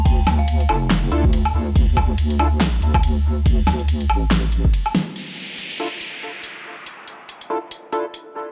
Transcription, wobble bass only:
X:1
M:4/4
L:1/8
Q:"Swing 16ths" 1/4=141
K:Dm
V:1 name="Wobble bass" clef=bass
D,,3 F,,,2 D,,2 D,, | D,,2 D,,3 D,,3- | D,,3 A,,,3 z2 | z8 |
z8 |]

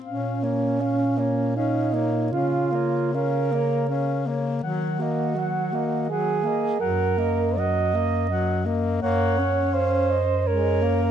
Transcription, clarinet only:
X:1
M:3/4
L:1/8
Q:1/4=82
K:Bbm
V:1 name="Clarinet"
f d f d f d | f d f d f d | g e g e g e | g e g e g e |
[K:Gblyd] g2 f e d2 |]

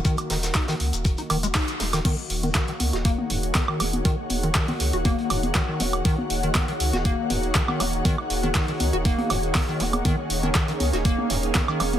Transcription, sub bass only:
X:1
M:4/4
L:1/16
Q:1/4=120
K:Ebm
V:1 name="Sub bass" clef=bass
z2 E,,,2 z2 D,, E,,,2 z E,,,2 z2 E,,,2 | z2 E,,,2 z2 D,, E,,,2 z E,,,2 z2 E,,,2 | z2 E,,,2 z2 D,, E,,,2 z E,,,2 z2 E,,,2 | z2 E,,,2 z2 D,, E,,,2 z E,,,2 z2 E,,,2 |
z2 E,,,2 z2 D,, E,,,2 z E,,,2 z2 E,,,2 | z2 E,,,2 z2 D,, E,,,2 z E,,,2 z2 E,,,2 |]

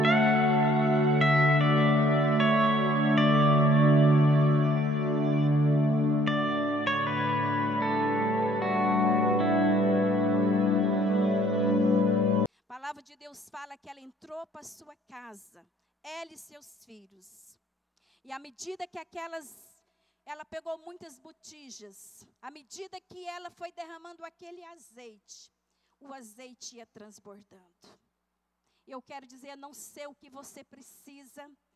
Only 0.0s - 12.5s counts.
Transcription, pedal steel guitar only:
X:1
M:4/4
L:1/16
Q:1/4=77
K:Amix
V:1 name="Pedal steel guitar"
f6 e2 d4 c4 | d12 z4 | d3 c B4 A4 F4 | E12 z4 |]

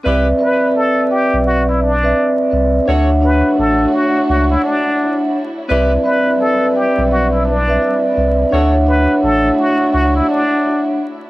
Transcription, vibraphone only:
X:1
M:4/4
L:1/16
Q:"Swing 16ths" 1/4=85
K:D
V:1 name="Vibraphone"
[=CBde]2 [CBde]8 z [CBde] [CBde]2 [CBde]2 | [Dcef]2 [Dcef]12 z2 | [=CBde]2 [CBde]8 z [CBde] [CBde]2 [CBde]2 | [Dcef]2 [Dcef]12 z2 |]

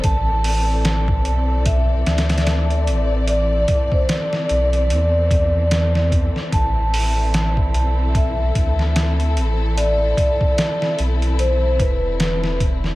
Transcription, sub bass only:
X:1
M:4/4
L:1/8
Q:"Swing 16ths" 1/4=74
K:Am
V:1 name="Sub bass" clef=bass
A,,,3 B,,,2 D,,2 A,,,- | A,,, z2 B,,, E,,3 z | A,,,3 B,,,2 D,,2 A,,,- | A,,, z2 B,,,2 E,,,3 |]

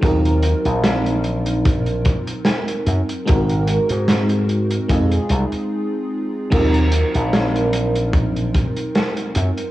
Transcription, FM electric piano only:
X:1
M:4/4
L:1/8
Q:"Swing 16ths" 1/4=74
K:Ebdor
V:1 name="FM electric piano"
[G,CEFB]8 | [A,CEGB]4 [A,CEFA]2 z2 | [G,CEFB]8 |]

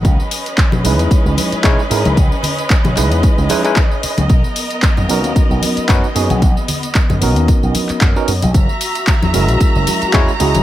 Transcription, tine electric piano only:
X:1
M:4/4
L:1/16
Q:"Swing 16ths" 1/4=113
K:B
V:1 name="Tine electric piano"
z6 [G,CDEB]6 [G,CDEc] z [G,CDEA]2 | z6 [G,CDEB]4 [G,CDEB] [G,CDEB] z4 | z6 [B,CDFA]6 [B,CDFB] z [B,CDFG]2 | z6 [B,CDFA]6- [B,CDFA] [B,CDFA] z2 |
z6 [G,CEFA]6 [G,CEFc] z [G,CEFG]2 |]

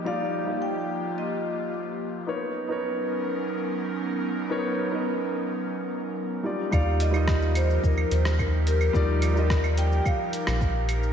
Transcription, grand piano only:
X:1
M:4/4
L:1/16
Q:1/4=108
K:Eb
V:1 name="Grand piano"
[G,EFd]3 [G,EFe]12- [G,EFe] | [=B,^D^A^c]3 [B,DAc]12- [B,DAc] | [=B,^D^A^c]3 [B,DA^d]8- [B,DAd]3 [G,EF=d]2 | [G,EFd]3 [G,EFe]12- [G,EFe] |
[G,EFd]3 [G,EFe]12- [G,EFe] |]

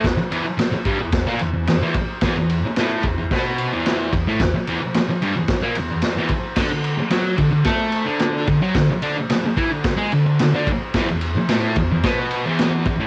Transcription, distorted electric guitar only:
X:1
M:4/4
L:1/16
Q:1/4=110
K:Dlyd
V:1 name="Distorted electric guitar" clef=bass
E,, z [E,,E,] z3 [=G,,=G,] E,,2 [^A,,^A,] E,, E,, E,, [E,,E,] z2 | [E,,E,] E,,2 z [A,,A,]2 E,, E,, [B,,B,]3 [E,,E,]3 E,, [A,,A,] | E,, z [E,,E,] z3 [=G,,=G,] E,,2 [^A,,^A,] E,, E,, E,, [E,,E,] z2 | [D,D] D,2 z [F,F]2 D, D, [A,A]3 [D,D]3 D, [F,F] |
D, z [D,D] z3 [E,E] D,2 [G,G] D, D, D, [D,D] z2 | [E,,E,] E,,2 z [A,,A,]2 E,, E,, [B,,B,]3 [E,,E,]3 E,, [A,,A,] |]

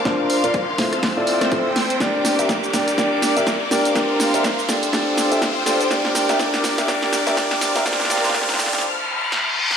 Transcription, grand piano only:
X:1
M:4/4
L:1/16
Q:"Swing 16ths" 1/4=123
K:Bblyd
V:1 name="Grand piano"
[DFBc]3 [DFBd] z2 [EFAc] z2 [EFAd]3 [EFAc] z3 | [DGBd]3 [DGBe] z2 [DGBd] z [DGBd]3 [DGBe] z2 [DGBd] z | [DGBd]3 [DGBe] z2 [DGAd] z [DGAd]3 [DGAe] z2 [DGAd] z | [DGBd]3 [DGBe] [DGBd]3 [DGBe] [DGBd]3 [DGBe] [DGBd]3 [DGBe] |
[DGBd]2 [DGBd]2 [DGBd]2 [DGAd]2 z8 |]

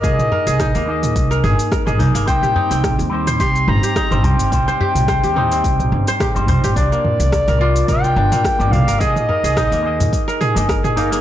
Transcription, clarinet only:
X:1
M:4/4
L:1/16
Q:"Swing 16ths" 1/4=107
K:Cm
V:1 name="Clarinet"
e12- e2 z2 | g6 z2 c'2 b4 g2- | g12- g2 z2 | d8 g6 f2 |
e12 z2 B A |]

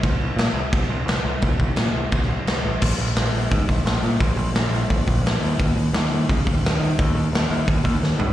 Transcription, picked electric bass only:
X:1
M:4/4
L:1/8
Q:1/4=173
K:Bbdor
V:1 name="Picked electric bass" clef=bass
C,, C,, B,, C,, C,, C,, C,, C,, | C,, C,, B,, C,, C,, C,, C,, =A,,, | B,,, B,,, B,,, B,,, A,, B,,, B,,, B,, | B,,, B,,, B,,, B,,, B,,, B,,, B,,, E,, |
E,, E,, E,, E,, D, E,, E,, E, | E,, E,, E,, E,, E,, E,, E,, A,, |]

